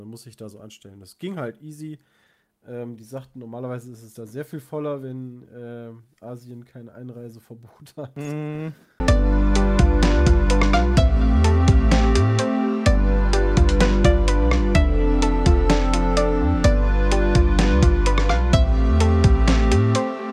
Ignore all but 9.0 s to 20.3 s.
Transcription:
9.08 9.76 G1 loud
9.08 10.95 G3 medium
9.08 10.01 B3 loud
9.08 10.95 D4 medium
9.08 10.95 F4 medium
9.08 10.95 B4 medium
9.08 9.53 D5 loud
9.08 closed hi-hat medium
9.55 10.97 G4 medium
9.55 closed hi-hat medium
9.79 10.16 G1 loud
9.79 10.25 F4 medium
9.79 kick medium
9.79 closed hi-hat medium
10.03 10.97 B3 medium
10.03 snare loud
10.03 closed hi-hat medium
10.15 10.26 D2 loud
10.26 10.75 G1 loud
10.26 10.97 F4 medium
10.26 kick medium
10.26 closed hi-hat medium
10.50 10.97 B4 medium
10.50 closed hi-hat medium
10.62 cross-stick loud
10.73 10.96 B1 medium
10.73 10.96 F5 medium
10.73 cross-stick medium
10.97 11.34 A1 loud
10.97 12.84 A3 medium
10.97 11.91 C4 loud
10.97 12.84 C4 medium
10.97 12.84 G4 medium
10.97 11.42 E5 loud
10.97 kick loud
10.97 closed hi-hat medium
11.32 11.66 E2 loud
11.44 12.86 A4 medium
11.44 closed hi-hat medium
11.68 12.17 A1 loud
11.68 12.14 G4 medium
11.68 kick medium
11.68 closed hi-hat medium
11.91 12.86 C4 medium
11.91 snare loud
11.91 closed hi-hat medium
12.15 12.38 A2 loud
12.15 12.86 G4 medium
12.15 closed hi-hat medium
12.39 12.86 C5 medium
12.39 closed hi-hat medium
12.86 13.54 G1 loud
12.86 14.73 G3 medium
12.86 13.79 B3 medium
12.86 18.49 D4 medium
12.86 14.73 F4 medium
12.86 14.73 B4 medium
12.86 13.31 D5 loud
12.86 closed hi-hat medium
13.33 14.75 G4 medium
13.33 closed hi-hat medium
13.57 14.02 G1 loud
13.57 14.03 F4 medium
13.57 kick medium
13.57 closed hi-hat medium
13.69 closed hi-hat medium
13.80 14.75 B3 medium
13.80 14.03 B4 medium
13.80 snare loud
13.80 closed hi-hat medium
14.04 14.41 G1 loud
14.04 14.75 F4 medium
14.04 14.27 D5 medium
14.04 kick medium
14.04 closed hi-hat medium
14.28 14.75 B4 medium
14.28 closed hi-hat medium
14.40 14.59 B1 loud
14.51 cross-stick medium
14.58 14.74 G1 loud
14.75 15.43 F1 loud
14.75 16.62 F3 medium
14.75 16.62 C4 medium
14.75 15.69 D4 medium
14.75 16.62 A4 medium
14.75 15.19 E5 loud
14.75 kick loud
14.75 closed hi-hat medium
15.22 16.64 A4 medium
15.22 closed hi-hat medium
15.46 16.42 F1 loud
15.46 15.92 F4 medium
15.46 kick loud
15.46 closed hi-hat medium
15.70 16.64 D4 medium
15.70 snare loud
15.70 closed hi-hat medium
15.93 16.64 F4 medium
15.93 closed hi-hat medium
16.17 16.64 D5 loud
16.17 closed hi-hat medium
16.41 16.54 F2 loud
16.52 16.64 F1 loud
16.64 17.32 G1 loud
16.64 18.51 G3 medium
16.64 17.57 B3 loud
16.64 18.51 F4 medium
16.64 18.51 B4 medium
16.64 17.09 D5 loud
16.64 closed hi-hat medium
17.12 18.53 G4 medium
17.12 closed hi-hat medium
17.35 17.72 G1 loud
17.35 17.81 F4 medium
17.35 kick medium
17.35 closed hi-hat medium
17.59 18.53 B3 medium
17.59 snare loud
17.59 closed hi-hat medium
17.71 17.82 D2 loud
17.82 18.31 G1 loud
17.82 18.53 F4 medium
17.82 kick medium
17.82 closed hi-hat medium
18.06 18.53 B4 medium
18.06 closed hi-hat medium
18.18 cross-stick loud
18.29 18.52 B1 loud
18.29 18.52 F5 medium
18.29 cross-stick medium
18.53 18.90 A1 loud
18.53 20.33 A3 medium
18.53 20.33 C4 medium
18.53 19.46 C4 loud
18.53 20.33 G4 medium
18.53 18.98 E5 loud
18.53 kick loud
18.53 closed hi-hat medium
18.89 19.22 E2 loud
19.00 20.33 A4 medium
19.00 closed hi-hat medium
19.24 19.73 A1 loud
19.24 19.70 G4 medium
19.24 kick medium
19.24 closed hi-hat medium
19.48 20.33 C4 medium
19.48 snare loud
19.48 closed hi-hat medium
19.71 19.94 A2 loud
19.71 20.33 G4 medium
19.71 closed hi-hat medium
19.95 20.33 C5 medium
19.95 closed hi-hat medium

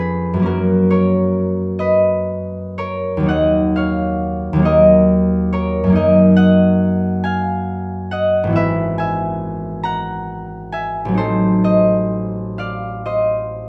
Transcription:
0.00 0.42 F2 medium
0.00 0.43 G#3 soft
0.00 0.45 B3 soft
0.00 0.41 C#4 soft
0.00 0.48 G#4 soft
0.00 0.48 B4 medium
0.00 0.89 C#5 medium
0.00 0.48 F5 medium
0.34 3.26 F#2 soft
0.34 3.19 F#3 soft
0.39 3.22 A#3 soft
0.39 3.31 C#4 soft
0.46 4.37 F#4 medium
0.46 0.91 A#4 medium
0.91 2.77 A#4 medium
0.91 2.77 C#5 medium
1.79 3.33 B4 medium
1.79 3.29 D#5 medium
2.78 4.65 A#4 medium
2.78 3.32 C#5 medium
3.17 4.52 D#2 medium
3.17 4.54 F#3 soft
3.23 4.58 A#3 soft
3.23 4.61 D#4 soft
3.29 4.64 D#5 medium
3.29 6.35 F#5 medium
3.76 5.51 C#5 medium
3.76 5.27 F5 medium
4.53 5.92 D#2 medium
4.53 5.86 F#3 soft
4.59 5.88 A#3 soft
4.59 5.91 D#4 soft
4.65 5.52 A#4 medium
4.65 5.94 D#5 medium
5.53 5.96 A#4 medium
5.53 5.98 C#5 medium
5.84 8.53 F#2 medium
5.84 8.55 F#3 soft
5.90 8.56 A#3 soft
5.90 8.58 D#4 soft
5.96 8.60 A#4 medium
5.96 6.36 D#5 medium
6.36 8.11 D#5 medium
6.36 8.10 F#5 medium
7.24 8.59 F5 medium
7.24 8.72 G#5 medium
8.11 8.59 D#5 medium
8.11 8.58 F#5 medium
8.44 11.16 G#1 medium
8.44 11.18 E3 soft
8.50 11.19 B3 soft
8.50 11.21 E4 soft
8.56 11.23 B4 medium
8.56 8.98 E5 medium
8.98 10.72 E5 medium
8.98 10.71 G#5 medium
9.83 13.68 F#5 medium
9.83 11.37 A#5 medium
10.72 11.22 E5 medium
10.72 11.22 G#5 medium
11.05 13.68 A1 medium
11.05 13.68 F#3 soft
11.11 13.68 C4 soft
11.11 13.68 D#4 soft
11.17 13.68 A4 soft
11.17 11.64 C5 medium
11.64 13.05 C5 medium
11.64 13.04 D#5 medium
12.58 13.68 D5 medium
12.58 13.39 F5 medium
13.06 13.68 C5 medium
13.06 13.68 D#5 medium

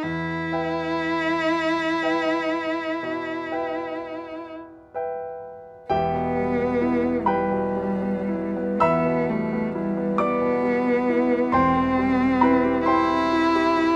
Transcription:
0.03 0.52 E2 soft
0.03 4.47 E4 medium
0.52 1.99 B4 soft
0.52 1.99 E5 soft
0.52 1.99 G5 soft
2.02 2.99 B4 soft
2.02 2.99 E5 soft
2.02 2.99 G5 soft
3.03 3.50 B2 soft
3.52 4.91 B4 soft
3.52 4.91 E5 soft
3.52 4.91 G5 soft
4.94 5.87 B4 soft
4.94 5.87 E5 soft
4.94 5.87 G5 soft
5.90 8.77 E1 soft
5.90 8.78 E2 soft
5.90 7.28 B3 medium
5.90 7.22 G4 soft
5.90 7.22 E5 soft
5.90 7.26 G5 medium
6.14 6.50 B2 soft
6.37 6.72 G3 soft
6.59 6.95 B3 soft
6.81 7.18 E4 soft
7.04 7.41 B3 soft
7.26 8.82 G3 medium
7.26 7.66 G3 soft
7.26 8.78 B4 soft
7.26 8.78 G5 soft
7.26 8.80 B5 medium
7.51 7.92 B2 soft
7.76 8.19 G3 soft
8.01 8.45 B3 soft
8.29 8.71 E4 soft
8.57 8.97 B3 soft
8.80 11.50 E2 soft
8.80 9.31 B3 medium
8.80 10.16 E5 medium
8.80 10.16 B5 medium
8.80 10.19 E6 medium
9.06 9.43 B2 soft
9.29 9.66 G3 soft
9.29 9.75 A3 soft
9.53 9.89 B3 soft
9.75 10.22 G3 soft
9.75 10.11 E4 soft
9.97 10.33 B3 soft
10.18 10.55 G3 soft
10.18 11.53 B3 medium
10.18 11.50 D5 medium
10.18 11.53 D6 medium
10.42 10.77 B2 soft
10.63 10.99 G3 soft
10.86 11.22 B3 soft
11.09 11.45 E4 soft
11.32 11.54 B3 soft
11.52 13.96 E1 soft
11.52 13.96 E2 soft
11.52 12.86 C4 medium
11.52 12.39 C5 medium
11.52 12.39 G5 medium
11.52 12.43 C6 medium
11.77 12.12 E3 soft
11.99 12.34 G3 soft
12.21 12.57 C4 soft
12.41 12.79 E4 soft
12.41 12.84 B4 medium
12.41 12.87 B5 medium
12.65 13.01 G4 soft
12.86 13.96 E4 medium
12.86 13.24 E4 soft
12.86 13.96 C5 soft
12.86 13.96 G5 medium
12.86 13.96 C6 medium
13.10 13.47 C4 soft
13.33 13.69 E4 soft
13.55 13.91 G4 soft
13.77 13.96 E4 soft

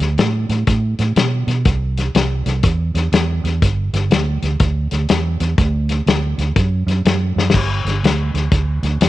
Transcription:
0.00 0.15 D2 medium
0.00 snare soft
0.00 closed hi-hat medium
0.18 0.45 A2 medium
0.18 snare loud
0.18 closed hi-hat medium
0.49 0.64 A2 medium
0.49 snare soft
0.49 closed hi-hat medium
0.67 0.94 A2 loud
0.67 kick loud
0.67 snare soft
0.67 closed hi-hat medium
0.99 1.14 A2 medium
0.99 snare soft
0.99 closed hi-hat medium
1.16 1.43 B2 medium
1.16 snare loud
1.16 closed hi-hat medium
1.47 1.63 B2 medium
1.47 snare soft
1.47 closed hi-hat medium
1.65 2.07 C2 loud
1.65 kick loud
1.65 snare soft
1.65 closed hi-hat medium
1.97 snare soft
1.97 closed hi-hat medium
2.15 2.41 C2 medium
2.15 snare medium
2.15 closed hi-hat medium
2.46 2.61 C2 medium
2.46 snare soft
2.46 closed hi-hat medium
2.63 2.90 E2 medium
2.63 kick loud
2.63 snare soft
2.63 closed hi-hat medium
2.94 3.10 E2 medium
2.94 snare soft
2.94 closed hi-hat medium
3.12 3.39 E2 loud
3.12 snare loud
3.12 closed hi-hat medium
3.44 3.59 E2 loud
3.44 snare soft
3.44 closed hi-hat medium
3.62 3.89 G1 medium
3.62 kick loud
3.62 snare soft
3.62 closed hi-hat medium
3.93 4.09 G1 loud
3.93 snare soft
3.93 closed hi-hat medium
4.10 4.37 D2 medium
4.10 snare loud
4.10 closed hi-hat medium
4.42 4.58 D2 medium
4.42 snare soft
4.42 closed hi-hat medium
4.60 4.87 D2 loud
4.60 kick loud
4.60 snare soft
4.60 closed hi-hat loud
4.91 5.07 D2 medium
4.91 snare soft
4.91 closed hi-hat medium
5.09 5.36 E2 medium
5.09 snare loud
5.09 closed hi-hat loud
5.40 5.56 E2 medium
5.40 snare soft
5.40 closed hi-hat medium
5.58 6.00 D2 loud
5.58 kick loud
5.58 snare soft
5.58 closed hi-hat medium
5.89 snare soft
5.89 closed hi-hat medium
6.06 6.33 D2 medium
6.06 snare loud
6.06 closed hi-hat medium
6.38 6.53 D2 medium
6.38 snare soft
6.38 closed hi-hat medium
6.56 6.82 F#2 loud
6.56 kick loud
6.56 snare soft
6.56 closed hi-hat medium
6.87 7.02 F#2 loud
6.87 snare soft
6.87 closed hi-hat medium
7.05 7.31 F#2 medium
7.05 snare loud
7.05 closed hi-hat medium
7.36 7.51 F#2 medium
7.36 snare medium
7.50 snare loud
7.54 7.80 G1 loud
7.54 kick loud
7.54 snare soft
7.54 crash loud
7.85 8.00 G1 medium
7.85 snare soft
7.85 closed hi-hat medium
8.03 8.29 D2 medium
8.03 snare loud
8.03 closed hi-hat medium
8.34 8.49 D2 medium
8.34 snare soft
8.34 closed hi-hat medium
8.52 8.78 D2 medium
8.52 kick loud
8.52 snare soft
8.52 closed hi-hat medium
8.83 8.98 D2 medium
8.83 snare soft
8.83 closed hi-hat medium
9.01 snare loud
9.01 closed hi-hat medium

